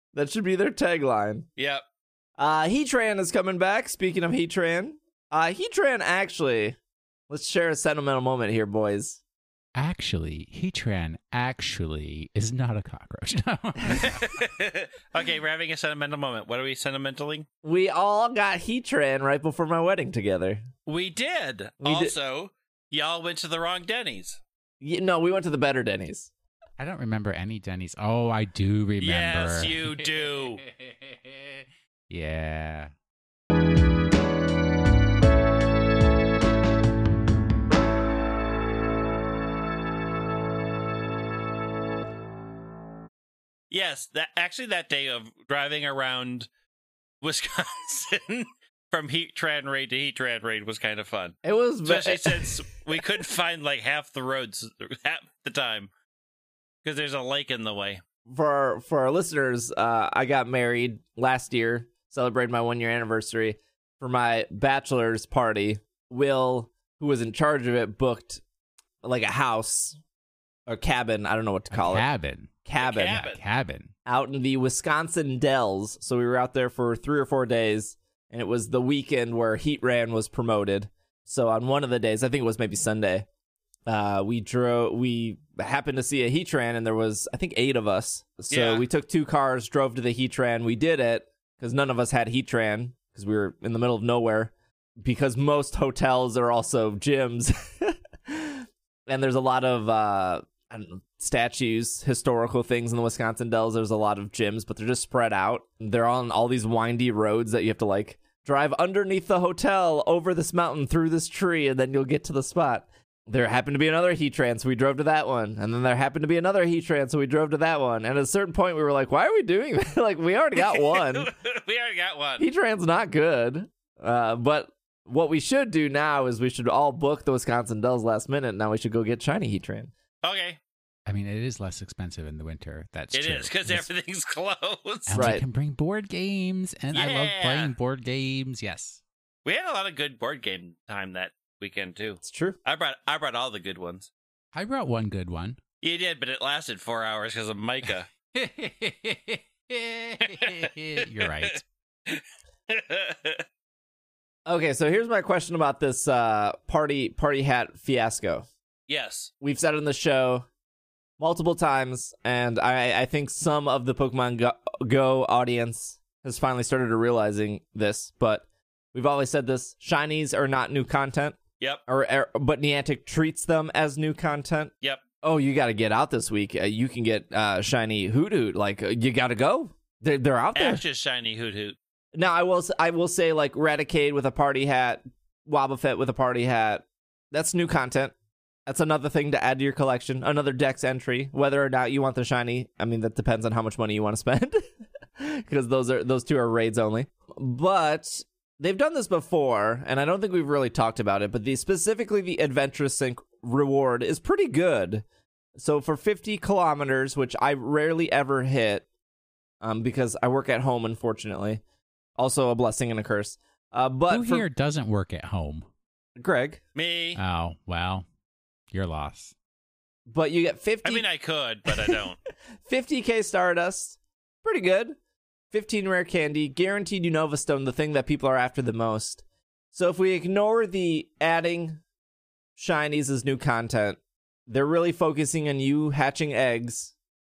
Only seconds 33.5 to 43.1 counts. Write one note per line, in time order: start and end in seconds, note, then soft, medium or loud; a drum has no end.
33.50 34.08 E2 medium
33.50 34.08 E3 medium
33.50 33.80 G#3 medium
33.50 33.80 D4 medium
33.50 34.08 D4 medium
33.50 33.80 E4 medium
33.50 34.08 G#4 medium
33.50 33.83 B4 medium
33.50 34.12 B4 medium
33.77 kick medium
33.77 closed hi-hat soft
34.12 34.81 E2 medium
34.12 34.89 G#3 medium
34.12 34.89 D4 soft
34.12 35.19 D4 medium
34.12 34.89 E4 soft
34.12 35.19 B4 medium
34.12 34.89 C#5 medium
34.12 35.27 F#5 medium
34.12 snare loud
34.12 closed hi-hat medium
34.48 closed hi-hat soft
34.85 35.20 G#1 medium
34.85 kick medium
34.85 closed hi-hat soft
35.22 36.37 A1 medium
35.22 36.37 A2 medium
35.22 36.38 E3 soft
35.22 36.04 A3 medium
35.22 36.37 A3 soft
35.22 36.05 C#4 medium
35.22 36.38 C#4 medium
35.22 36.05 E4 medium
35.22 36.80 A4 medium
35.22 36.05 C#5 medium
35.22 36.80 C#5 medium
35.22 36.80 E5 medium
35.22 kick loud
35.22 closed hi-hat medium
35.61 closed hi-hat soft
36.01 kick medium
36.01 closed hi-hat soft
36.41 37.23 A1 medium
36.41 37.31 A3 medium
36.41 37.31 C#4 medium
36.41 37.32 E4 medium
36.41 37.32 C#5 medium
36.41 snare soft
36.41 closed hi-hat medium
36.64 snare soft
36.83 closed hi-hat soft
36.83 high tom medium
37.06 mid tom medium
37.28 37.69 G#1 medium
37.28 closed hi-hat soft
37.28 mid tom medium
37.50 floor tom medium
37.70 42.03 A1 medium
37.70 42.03 E3 medium
37.70 42.00 A3 medium
37.70 42.03 A3 medium
37.70 42.02 C#4 medium
37.70 42.03 C#4 medium
37.70 42.03 E4 medium
37.70 42.03 A4 medium
37.70 snare medium
37.70 clap medium
37.75 42.05 C#5 medium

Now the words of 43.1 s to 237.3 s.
Yes, that actually that day of driving around Wisconsin from Heatran Raid to Heatran Raid was kind of fun. It was Especially since we couldn't find like half the roads half the time because there's a lake in the way. for our, for our listeners, uh, I got married last year, celebrated my one year anniversary. For my bachelor's party, Will, who was in charge of it, booked like a house or cabin. I don't know what to A call it. cabin. Cabin, A cabin. Cabin. out in the Wisconsin Dells. So we were out there for three or four days, and it was the weekend where Heatran was promoted. So on one of the days, I think it was maybe Sunday, uh, we drove. We happened to see a Heatran, and there was I think eight of us. So Yeah. we took two cars, drove to the Heatran. We did it because none of us had Heatran because we were in the middle of nowhere. Because most hotels are also gyms, and there's a lot of uh, I don't know, statues, historical things in the Wisconsin Dells. There's a lot of gyms, but they're just spread out. They're on all these windy roads that you have to like drive underneath the hotel, over this mountain, through this tree, and then you'll get to the spot. There happened to be another Heatrans, so we drove to that one. And then there happened to be another Heatrans, so we drove to that one. And at a certain point, we were like, why are we doing that? like, we already got one. we already got one. Heatran's not good. Uh, but what we should do now is we should all book the Wisconsin Dells last minute. Now we should go get shiny Heatran. Okay, I mean, it is less expensive in the winter. That's it true. is because everything's closed. and Right. we can bring board games, and I love playing board games. Yes. We had a lot of good board game time that weekend too. It's true. I brought I brought all the good ones. I brought one good one. You did, but it lasted four hours because of Micah. You're right. Okay, so here's my question about this uh, party party hat fiasco. Yes. We've said it in the show multiple times, and I, I think some of the Pokemon Go, Go audience has finally started to realizing this. But we've always said this: shinies are not new content, Yep. or, or but Niantic treats them as new content. Yep. Oh, you got to get out this week. Uh, you can get uh, shiny Hoothoot. Like uh, you got to go. They're they're out there. Ash's shiny Hoothoot. Now I will I will say like Raticate with a party hat, Wobbuffet with a party hat. That's new content. That's another thing to add to your collection. Another Dex entry. Whether or not you want the shiny, I mean that depends on how much money you want to spend. Because those are those two are raids only. But they've done this before, and I don't think we've really talked about it. But the specifically the Adventure Sync reward is pretty good. So for 50 kilometers, which I rarely ever hit, um, because I work at home, unfortunately. Also a blessing and a curse. Uh, but Who for here doesn't work at home? Greg, Me. Oh, well, your loss. but you get 50, I mean, I could, but I don't. 50k Stardust. Pretty good. 15 rare candy, guaranteed Unova Stone, the thing that people are after the most. So if we ignore the adding shinies as new content, they're really focusing on you hatching eggs,